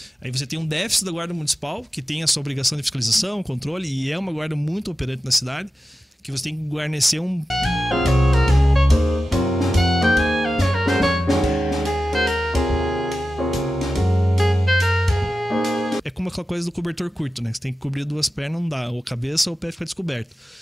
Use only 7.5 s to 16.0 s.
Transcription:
Already playing: B1
7.50 F#5
7.62 A#1 G#5, ride
7.91 F#3 C4 F4 G#4 F5
8.05 C2 C#5, hi-hat pedal, ride
8.33 A#4, ride
8.47 C#2 G#4, snare, ride
8.75 C#5, kick
8.89 D#2 A#3 D#4 G#4 C5, ride
9.31 F#2 C3 F4 A#4 C#5, hi-hat pedal, ride
9.60 snare
9.74 F2 F#5, hi-hat pedal, ride
10.01 A#3 D#4 G#4 C5 G5, ride
10.16 D#2 G#5, ride
10.45 F5
10.58 F#2 C#5, snare, hi-hat pedal
10.74 A#4
10.86 G#3 C#4 F#4 A#4 C5, snare
11.00 F2 C#5, snare
11.27 D#3 G#3 C#4 F#4 C#5, snare
11.43 D#2, kick, crash
11.71 snare
11.85 G#4, hi-hat pedal, ride
12.12 G#3 C#4 F#4 A#4 C5, ride
12.27 A#4, hi-hat pedal, ride
12.54 C3 F4 G#4 A#4 C#5, kick, ride
12.69 D#2
13.11 ride
13.38 C3 F4 A#4 C#5
13.53 C#2, hi-hat pedal, ride
13.81 snare, ride
13.95 F#2 G#3 C#4 F#4 A#4, ride
14.38 G#4, hi-hat pedal, ride
14.67 C5
14.80 A#4, hi-hat pedal, ride
15.08 G#4, kick, ride
15.22 A#2
15.50 A#3 D#4 G#4 C5
15.64 hi-hat pedal, ride
15.92 snare, ride

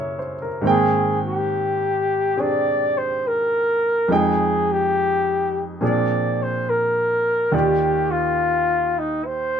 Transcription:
Already playing: F#2 C#3 A#3 E4 G#4 E5
0.00 C#5
0.19 C5
0.42 A#4
0.62 G#2 D#3 A#3 C4
0.67 G#4 G5
1.26 G4
2.37 C4 D4 G4 G#4
2.41 D5
2.98 C5
3.27 A#4
4.08 F2 F3 G#3 D#4 G5
4.13 G#4
4.72 G4
5.81 A#2 F3 C4 D4 G#4 D5
6.43 C5
6.70 A#4
7.52 D#2 D#3 F4 G4 D5
8.11 F4
8.98 D#4
9.25 C5

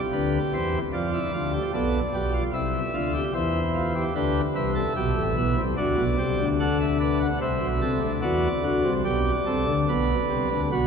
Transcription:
Already playing: G4
0.13 D2 D3 B4
0.53 E2 E3 C5
0.93 F2 F3 F4 D5
1.14 E4
1.34 D2 D3 F4
1.53 G4
1.74 B1 B2 A4 D5
2.14 B1 B2 G4
2.33 F4
2.54 C2 C3 E4 E5
2.94 D2 D3 F4
3.14 G4
3.34 E2 E3 E4 C5
3.75 F4
3.95 G4
4.15 D2 D3 G4 B4
4.55 C2 C3 B4 E5
4.75 A4
4.96 B1 B2 G4
5.16 A1 A2
5.37 B1 B2 E4
5.57 C2 C3
5.77 D2 D3 F#4 D5
5.98 B1 B2
6.18 C2 C3 G4
6.39 D2 D3
6.60 A4 F#5
6.80 E5
7.00 B4 D5
7.21 F#5
7.41 C2 C3 C5 E5
7.62 B1 B2
7.82 C2 C3 A4
8.02 D2 D3
8.22 E2 E3 F#4 D5
8.63 D2 D3 F#4
8.84 C2 C3
9.05 B1 B2 G4 D5
9.46 C2 C3 A4
9.67 D2 D3
9.88 B1 B2 B4
10.30 C2 C3
10.50 D2 D3
10.72 B1 B2 F#4 B4

